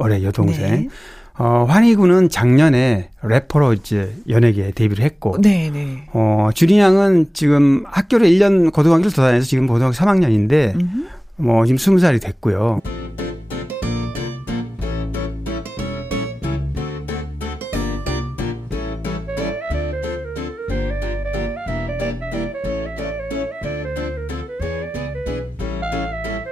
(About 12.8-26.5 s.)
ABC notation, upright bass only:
X:1
M:3/4
L:1/8
Q:"Swing" 1/4=184
K:Dm
V:1 name="Upright bass" clef=bass
A,,,6 | B,,,2 C,,2 B,,,2 | A,,,6 | E,,,2 B,,,2 ^C,,2 |
D,,6 | G,,,2 C,,2 B,,,2 | A,,,6 | D,,6 |
G,,,6 | E,,,6 | A,,,6 | D,,6 |
E,,2 ^C,,2 =B,,,2 | A,,,6 |]